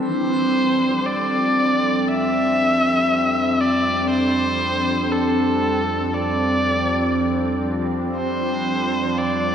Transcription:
0.00 9.55 F2 medium
0.00 0.13 E3 medium
0.00 9.55 F3 medium
0.00 9.55 G3 medium
0.00 9.55 C4 medium
0.00 9.55 D4 medium
0.00 8.17 A4 medium
0.05 1.08 C5 medium
1.07 2.10 D5 medium
2.08 3.62 E5 loud
3.61 4.10 D5 medium
4.11 5.14 C5 loud
5.12 6.15 A4 medium
6.13 7.66 D5 medium
8.17 9.20 C5 medium
9.18 9.55 D5 medium

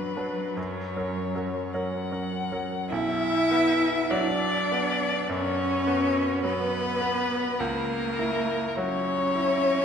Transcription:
0.00 0.57 F#2 medium
0.00 0.16 F#3 soft
0.00 2.31 F#3 medium
0.00 0.17 D4 soft
0.00 0.17 B4 medium
0.00 0.58 B4 medium
0.16 0.53 F#3 soft
0.16 0.53 D4 soft
0.16 0.53 B4 soft
0.57 0.95 F#2 medium
0.57 1.74 C#5 medium
0.96 1.31 F#3 soft
0.96 1.31 C#4 soft
0.96 1.32 A#4 soft
1.35 1.69 F#3 soft
1.35 1.70 C#4 soft
1.35 1.70 A#4 soft
1.72 2.08 F#3 soft
1.72 2.08 C#4 soft
1.72 2.09 A#4 soft
1.72 2.90 F#5 medium
2.12 2.47 F#3 soft
2.12 2.47 C#4 soft
2.12 2.47 A#4 soft
2.52 2.87 F#3 soft
2.52 2.87 C#4 soft
2.52 2.87 A#4 soft
2.89 5.25 B1 medium
2.89 4.11 E4 loud
2.89 4.12 E5 loud
3.51 4.46 B3 medium
4.10 5.05 F#3 medium
4.10 5.30 D4 medium
4.10 5.30 D5 loud
4.72 5.64 B3 medium
5.28 6.21 F#2 medium
5.28 6.43 C#4 loud
5.28 6.43 C#5 loud
5.87 6.78 B3 medium
6.43 7.36 F#3 medium
6.43 7.61 B3 loud
6.43 7.61 B4 loud
7.01 7.59 B3 medium
7.59 9.84 C#2 medium
7.59 8.79 A#3 medium
7.59 8.77 A#4 medium
8.19 9.12 E4 medium
8.76 9.70 F#3 medium
8.76 9.84 C#4 medium
8.76 9.84 C#5 loud
9.35 9.84 E4 medium

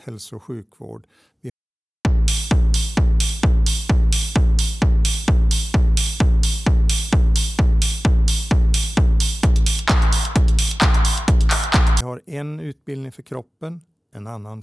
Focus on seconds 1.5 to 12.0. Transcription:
2.05 kick loud
2.28 open hi-hat loud
2.51 kick loud
2.74 open hi-hat medium
2.97 kick loud
3.20 open hi-hat loud
3.43 kick loud
3.66 open hi-hat medium
3.89 kick loud
4.13 open hi-hat medium
4.36 kick loud
4.59 open hi-hat medium
4.82 kick loud
5.05 open hi-hat loud
5.28 kick loud
5.51 open hi-hat medium
5.74 kick loud
5.97 open hi-hat loud
6.20 kick loud
6.43 open hi-hat medium
6.66 kick loud
6.90 open hi-hat loud
7.13 kick loud
7.36 open hi-hat medium
7.59 kick loud
7.82 open hi-hat loud
8.05 kick loud
8.28 open hi-hat medium
8.51 kick loud
8.74 open hi-hat loud
8.97 kick loud
9.20 open hi-hat medium
9.43 kick loud
9.43 closed hi-hat medium
9.56 closed hi-hat soft
9.66 open hi-hat loud
9.79 closed hi-hat soft
9.89 kick loud
9.89 clap loud
9.89 closed hi-hat medium
10.02 closed hi-hat soft
10.13 open hi-hat medium
10.25 closed hi-hat soft
10.36 kick loud
10.36 closed hi-hat medium
10.48 closed hi-hat soft
10.59 open hi-hat medium
10.71 closed hi-hat soft
10.81 kick loud
10.81 clap loud
10.81 closed hi-hat medium
10.94 closed hi-hat soft
11.05 open hi-hat medium
11.18 closed hi-hat soft
11.28 kick loud
11.28 closed hi-hat medium
11.41 closed hi-hat soft
11.51 clap medium
11.51 open hi-hat loud
11.64 closed hi-hat soft
11.74 kick loud
11.74 clap loud
11.74 closed hi-hat medium
11.87 closed hi-hat soft
11.97 open hi-hat medium

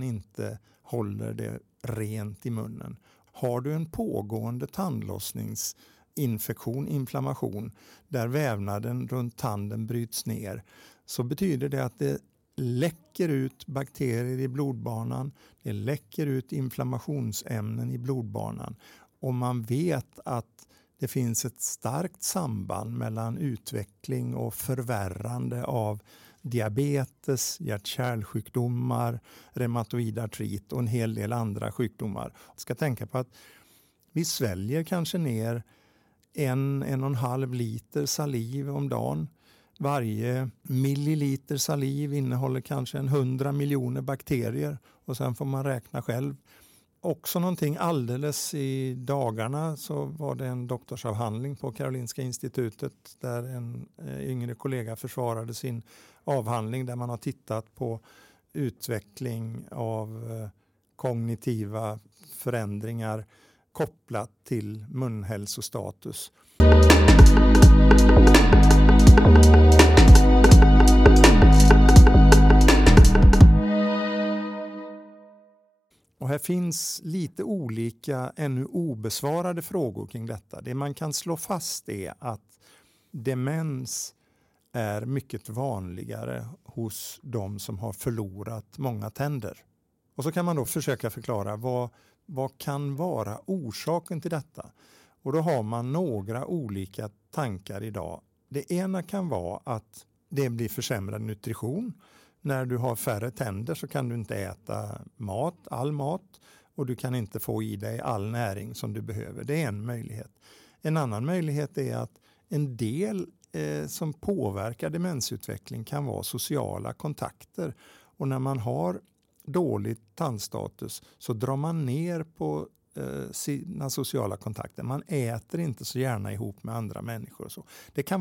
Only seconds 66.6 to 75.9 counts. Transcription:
66.60 67.07 D#2 loud
66.60 73.40 G#3 medium
66.60 73.41 D#4 medium
66.60 73.41 B4 medium
66.60 68.24 D#5 medium
66.72 cross-stick medium
66.83 closed hi-hat soft
66.90 cross-stick soft
66.90 snare loud
66.90 closed hi-hat medium
67.08 67.61 G#1 loud
67.08 snare medium
67.19 kick loud
67.19 cross-stick medium
67.19 closed hi-hat soft
67.26 closed hi-hat medium
67.37 cross-stick medium
67.55 cross-stick soft
67.55 closed hi-hat soft
67.62 68.15 G#1 loud
67.62 kick loud
67.62 cross-stick soft
67.62 closed hi-hat medium
67.91 cross-stick medium
67.98 closed hi-hat medium
68.09 cross-stick soft
68.16 68.51 G#1 loud
68.22 73.43 F#5 medium
68.27 cross-stick medium
68.27 closed hi-hat soft
68.34 snare loud
68.34 closed hi-hat medium
68.53 69.24 G#1 loud
68.53 cross-stick medium
68.63 closed hi-hat soft
68.71 cross-stick medium
68.71 closed hi-hat medium
68.89 cross-stick soft
68.99 closed hi-hat soft
69.07 kick loud
69.07 closed hi-hat medium
69.17 cross-stick medium
69.25 69.96 D#2 loud
69.36 cross-stick medium
69.43 closed hi-hat medium
69.54 cross-stick medium
69.72 closed hi-hat soft
69.79 cross-stick medium
69.79 snare loud
69.79 closed hi-hat medium
69.97 70.50 G#1 loud
69.97 cross-stick medium
69.97 snare medium
70.08 kick loud
70.08 closed hi-hat soft
70.15 cross-stick medium
70.15 closed hi-hat medium
70.44 cross-stick medium
70.44 closed hi-hat soft
70.51 71.04 G#1 loud
70.51 kick loud
70.51 closed hi-hat medium
70.62 cross-stick medium
70.80 cross-stick medium
70.88 closed hi-hat medium
71.06 71.41 G#1 loud
71.06 cross-stick medium
71.16 closed hi-hat soft
71.24 cross-stick medium
71.24 snare loud
71.24 closed hi-hat medium
71.42 72.13 G#1 loud
71.42 cross-stick medium
71.53 closed hi-hat soft
71.54 closed hi-hat soft
71.56 closed hi-hat soft
71.58 closed hi-hat soft
71.60 closed hi-hat medium
71.63 closed hi-hat soft
71.65 closed hi-hat soft
71.68 cross-stick medium
71.68 closed hi-hat soft
71.89 cross-stick medium
71.89 closed hi-hat soft
71.96 kick loud
71.96 closed hi-hat medium
72.07 cross-stick medium
72.14 72.85 G#1 loud
72.32 cross-stick medium
72.32 closed hi-hat medium
72.50 cross-stick medium
72.61 closed hi-hat soft
72.68 cross-stick medium
72.68 snare loud
72.68 closed hi-hat medium
72.86 73.39 D#1 loud
72.86 snare medium
72.97 kick loud
72.97 cross-stick medium
72.97 closed hi-hat soft
73.05 closed hi-hat medium
73.15 cross-stick medium
73.23 kick medium
73.33 cross-stick medium
73.33 closed hi-hat soft
73.40 73.57 G#1 loud
73.40 74.81 G#3 medium
73.40 kick loud
73.47 74.81 D#4 medium
73.53 74.81 B4 medium
73.57 74.81 D#5 medium

